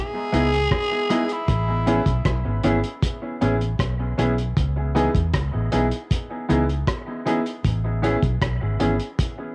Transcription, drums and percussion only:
0.34 closed hi-hat
0.53 closed hi-hat
0.71 kick, cross-stick, closed hi-hat
1.10 closed hi-hat
1.29 closed hi-hat
1.48 kick, closed hi-hat
1.87 closed hi-hat
2.06 kick, closed hi-hat
2.25 kick, cross-stick, closed hi-hat
2.64 closed hi-hat
2.84 closed hi-hat
3.03 kick, closed hi-hat
3.42 closed hi-hat
3.61 closed hi-hat
3.79 kick, cross-stick, closed hi-hat
4.19 closed hi-hat
4.38 closed hi-hat
4.57 kick, closed hi-hat
4.96 closed hi-hat
5.15 kick, closed hi-hat
5.34 kick, cross-stick, closed hi-hat
5.72 closed hi-hat
5.91 closed hi-hat
6.11 kick, closed hi-hat
6.50 closed hi-hat
6.69 closed hi-hat
6.88 kick, cross-stick, closed hi-hat
7.27 closed hi-hat
7.46 closed hi-hat
7.65 kick, closed hi-hat
8.04 closed hi-hat
8.23 kick, closed hi-hat
8.42 kick, cross-stick, closed hi-hat
8.80 closed hi-hat
9.00 closed hi-hat
9.19 kick, closed hi-hat

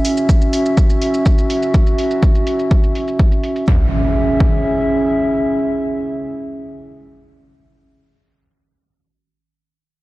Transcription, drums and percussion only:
0.05 open hi-hat, shaker
0.17 shaker
0.29 kick, shaker
0.41 shaker
0.53 open hi-hat, shaker
0.66 shaker
0.77 kick, shaker
0.90 shaker
1.02 open hi-hat
1.14 shaker
1.26 kick, shaker
1.38 shaker
1.50 open hi-hat, shaker
1.63 shaker
1.74 kick, shaker
1.87 shaker
1.98 open hi-hat, shaker
2.11 shaker
2.23 kick, shaker
2.35 shaker
2.47 open hi-hat, shaker
2.59 shaker
2.71 kick, shaker
2.84 shaker
2.95 open hi-hat
3.08 shaker
3.19 kick, shaker
3.32 shaker
3.44 open hi-hat, shaker
3.56 open hi-hat, shaker
3.68 kick
4.40 kick

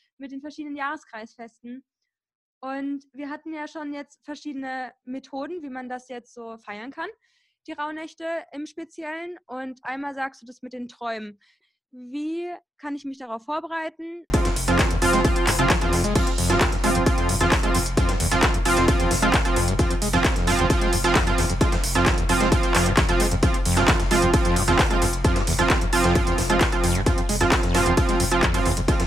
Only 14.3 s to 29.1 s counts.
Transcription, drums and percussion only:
14.34 kick, closed hi-hat, ride
14.45 snare, closed hi-hat
14.56 open hi-hat, ride
14.68 snare, closed hi-hat
14.79 kick, snare, clap, closed hi-hat, ride
14.91 closed hi-hat, ride
15.02 open hi-hat, ride
15.13 snare, closed hi-hat
15.25 kick, closed hi-hat, ride
15.36 closed hi-hat
15.47 snare, clap, open hi-hat, ride
15.59 closed hi-hat
15.70 kick, snare, clap, closed hi-hat, ride
15.81 closed hi-hat, ride
15.93 open hi-hat, ride
16.04 closed hi-hat
16.15 kick, closed hi-hat, ride, crash
16.27 closed hi-hat, ride
16.38 open hi-hat, ride
16.50 snare, closed hi-hat
16.61 kick, snare, clap, closed hi-hat, ride
16.72 snare, closed hi-hat
16.84 open hi-hat, ride
16.95 closed hi-hat
17.06 kick, closed hi-hat, ride
17.18 closed hi-hat
17.29 open hi-hat, ride
17.41 snare, closed hi-hat
17.52 kick, snare, clap, closed hi-hat, open hi-hat
17.63 closed hi-hat
17.75 open hi-hat, ride
17.86 closed hi-hat
17.97 kick, closed hi-hat, ride
18.09 snare, closed hi-hat
18.20 open hi-hat, ride
18.31 snare, closed hi-hat
18.43 kick, snare, clap, closed hi-hat, ride
18.54 closed hi-hat, ride
18.65 open hi-hat, ride
18.77 snare, closed hi-hat
18.88 kick, closed hi-hat, ride
19.00 closed hi-hat
19.11 snare, open hi-hat, ride
19.22 closed hi-hat
19.34 kick, snare, clap, closed hi-hat, ride
19.45 closed hi-hat, ride
19.56 open hi-hat, ride
19.68 closed hi-hat
19.79 kick, closed hi-hat, ride
19.90 closed hi-hat, ride
20.02 open hi-hat, ride
20.13 snare, closed hi-hat
20.24 kick, snare, clap, closed hi-hat, ride
20.36 snare, closed hi-hat
20.47 open hi-hat, ride
20.59 closed hi-hat
20.70 kick, closed hi-hat, ride
20.81 closed hi-hat
20.93 open hi-hat, ride
21.04 snare, closed hi-hat
21.15 kick, snare, clap, closed hi-hat, open hi-hat
21.27 closed hi-hat
21.38 open hi-hat, ride
21.50 closed hi-hat
21.61 kick, closed hi-hat, ride
21.72 snare, closed hi-hat
21.84 open hi-hat, ride
21.95 snare, closed hi-hat
22.06 kick, snare, clap, closed hi-hat, ride
22.18 closed hi-hat, ride
22.29 open hi-hat, ride
22.40 snare, closed hi-hat
22.52 kick, closed hi-hat, ride
22.63 closed hi-hat
22.75 snare, clap, open hi-hat, ride
22.86 closed hi-hat
22.97 kick, snare, clap, closed hi-hat, ride
23.09 closed hi-hat, ride
23.20 open hi-hat, ride
23.31 closed hi-hat
23.43 kick, closed hi-hat, ride
23.54 closed hi-hat, ride
23.65 open hi-hat, ride
23.77 snare, closed hi-hat
23.88 kick, snare, clap, closed hi-hat, ride
24.00 snare, closed hi-hat
24.11 open hi-hat, ride
24.22 closed hi-hat
24.34 kick, closed hi-hat, ride
24.45 closed hi-hat
24.56 open hi-hat, ride
24.68 snare, closed hi-hat
24.79 kick, snare, clap, closed hi-hat, open hi-hat
24.90 closed hi-hat
25.02 open hi-hat, ride
25.13 closed hi-hat
25.24 kick, closed hi-hat, ride
25.36 snare, closed hi-hat
25.47 open hi-hat, ride
25.59 snare, closed hi-hat
25.70 kick, snare, clap, closed hi-hat, ride
25.81 closed hi-hat, ride
25.93 open hi-hat, ride
26.04 snare, closed hi-hat
26.15 kick, closed hi-hat, ride
26.27 closed hi-hat
26.38 snare, open hi-hat, ride
26.50 closed hi-hat
26.61 kick, snare, clap, closed hi-hat, ride
26.72 closed hi-hat, ride
26.84 open hi-hat, ride
26.95 closed hi-hat
27.06 kick, closed hi-hat, ride
27.18 closed hi-hat, ride
27.29 open hi-hat, ride
27.41 snare, closed hi-hat
27.52 kick, snare, clap, closed hi-hat, ride
27.63 snare, closed hi-hat
27.75 snare, open hi-hat, ride
27.86 closed hi-hat
27.97 kick, closed hi-hat, ride
28.09 closed hi-hat
28.20 open hi-hat, ride
28.31 closed hi-hat, ride
28.43 kick, clap, closed hi-hat, ride
28.54 closed hi-hat, ride
28.65 open hi-hat, ride
28.77 closed hi-hat, ride
28.88 kick, closed hi-hat, ride
29.00 snare, closed hi-hat

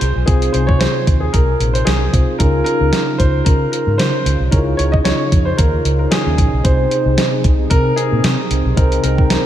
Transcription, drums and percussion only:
0.01 closed hi-hat
0.28 kick, closed hi-hat
0.42 closed hi-hat
0.54 closed hi-hat
0.69 kick
0.81 snare, closed hi-hat
1.07 kick, closed hi-hat
1.34 kick, closed hi-hat
1.60 closed hi-hat
1.75 closed hi-hat
1.87 snare, closed hi-hat
2.13 kick, closed hi-hat
2.40 kick, closed hi-hat
2.66 closed hi-hat
2.93 snare, closed hi-hat
3.20 kick, closed hi-hat
3.46 kick, closed hi-hat
3.73 closed hi-hat
3.99 snare, closed hi-hat
4.26 closed hi-hat
4.52 kick, closed hi-hat
4.79 closed hi-hat
4.94 kick
5.05 snare, closed hi-hat
5.32 kick, closed hi-hat
5.58 kick, closed hi-hat
5.85 closed hi-hat
6.12 snare, closed hi-hat
6.38 kick, closed hi-hat
6.65 kick, closed hi-hat
6.91 closed hi-hat
7.18 snare, closed hi-hat
7.44 kick, closed hi-hat
7.71 kick, closed hi-hat
7.97 closed hi-hat
8.24 snare, closed hi-hat
8.51 closed hi-hat
8.77 kick, closed hi-hat
8.92 closed hi-hat
9.04 closed hi-hat
9.18 kick
9.30 snare, closed hi-hat

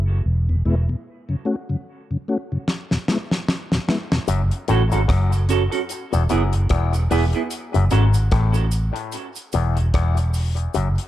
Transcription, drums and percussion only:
2.68 snare
2.91 snare
3.08 snare
3.31 snare
3.48 snare
3.72 snare
3.89 snare
4.12 snare
4.28 closed hi-hat, cabasa
4.51 closed hi-hat
4.68 closed hi-hat, cabasa
4.92 closed hi-hat, cabasa
5.09 kick, cross-stick, closed hi-hat
5.32 closed hi-hat, cabasa
5.49 closed hi-hat, cabasa
5.72 closed hi-hat
5.89 closed hi-hat, cabasa
6.13 closed hi-hat, cabasa
6.29 closed hi-hat, cabasa
6.53 closed hi-hat
6.69 kick, cross-stick, closed hi-hat
6.93 closed hi-hat, cabasa
7.11 open hi-hat, cabasa
7.33 closed hi-hat
7.51 closed hi-hat, cabasa
7.74 closed hi-hat
7.91 closed hi-hat, cabasa
8.14 closed hi-hat, cabasa
8.31 kick, cross-stick, closed hi-hat
8.54 closed hi-hat, cabasa
8.71 closed hi-hat, cabasa
8.96 closed hi-hat
9.12 closed hi-hat, cabasa
9.35 closed hi-hat, cabasa
9.52 closed hi-hat, cabasa
9.77 closed hi-hat
9.94 kick, cross-stick, closed hi-hat
10.17 closed hi-hat, cabasa
10.34 open hi-hat, cabasa
10.57 closed hi-hat
10.74 closed hi-hat, cabasa
10.98 closed hi-hat

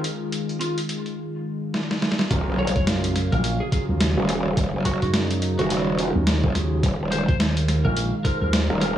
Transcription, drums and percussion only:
0.04 closed hi-hat
0.32 closed hi-hat
0.49 closed hi-hat
0.61 closed hi-hat
0.78 closed hi-hat
0.89 closed hi-hat
1.06 closed hi-hat
1.74 snare
1.91 snare
2.02 snare
2.12 snare
2.19 snare
2.21 snare
2.31 kick, closed hi-hat
2.67 closed hi-hat
2.76 kick, closed hi-hat
2.87 snare, closed hi-hat
3.04 closed hi-hat
3.16 snare, closed hi-hat
3.32 closed hi-hat
3.44 closed hi-hat
3.72 kick, closed hi-hat
4.01 snare, closed hi-hat
4.29 snare, closed hi-hat
4.57 kick, closed hi-hat
4.85 kick, closed hi-hat
5.02 closed hi-hat
5.14 snare, closed hi-hat
5.31 closed hi-hat
5.42 closed hi-hat
5.59 closed hi-hat
5.70 snare, closed hi-hat
5.99 closed hi-hat
6.27 snare, closed hi-hat
6.44 kick
6.55 snare, closed hi-hat
6.83 kick, closed hi-hat
7.12 closed hi-hat
7.29 kick, closed hi-hat
7.40 snare, closed hi-hat
7.57 closed hi-hat
7.68 snare, closed hi-hat
7.97 closed hi-hat
8.25 kick, closed hi-hat
8.53 snare, closed hi-hat
8.81 snare, closed hi-hat

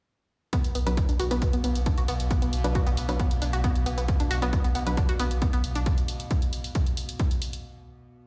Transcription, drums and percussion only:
0.53 kick, closed hi-hat
0.64 closed hi-hat
0.75 open hi-hat
0.87 closed hi-hat
0.97 kick, closed hi-hat
1.09 closed hi-hat
1.20 open hi-hat
1.31 closed hi-hat
1.42 kick, closed hi-hat
1.53 closed hi-hat
1.64 open hi-hat
1.75 closed hi-hat
1.86 kick, closed hi-hat
1.98 closed hi-hat
2.08 open hi-hat
2.20 closed hi-hat
2.31 kick, closed hi-hat
2.42 closed hi-hat
2.53 open hi-hat
2.64 closed hi-hat
2.75 kick, closed hi-hat
2.87 closed hi-hat
2.97 open hi-hat
3.09 open hi-hat
3.20 kick, closed hi-hat
3.31 closed hi-hat
3.42 open hi-hat
3.53 closed hi-hat
3.64 kick, closed hi-hat
3.76 closed hi-hat
3.86 open hi-hat
3.98 closed hi-hat
4.08 kick, closed hi-hat
4.20 closed hi-hat
4.31 open hi-hat
4.42 closed hi-hat
4.53 kick, closed hi-hat
4.64 closed hi-hat
4.75 open hi-hat
4.87 closed hi-hat
4.97 kick, closed hi-hat
5.09 closed hi-hat
5.20 open hi-hat
5.31 closed hi-hat
5.42 kick, closed hi-hat
5.53 closed hi-hat
5.64 open hi-hat
5.75 closed hi-hat
5.86 kick, closed hi-hat
5.98 closed hi-hat
6.08 open hi-hat
6.20 closed hi-hat
6.31 kick, closed hi-hat
6.42 closed hi-hat
6.53 open hi-hat
6.64 open hi-hat
6.75 kick, closed hi-hat
6.86 closed hi-hat
6.97 open hi-hat
7.09 closed hi-hat
7.20 kick, closed hi-hat
7.31 closed hi-hat
7.42 open hi-hat
7.53 closed hi-hat

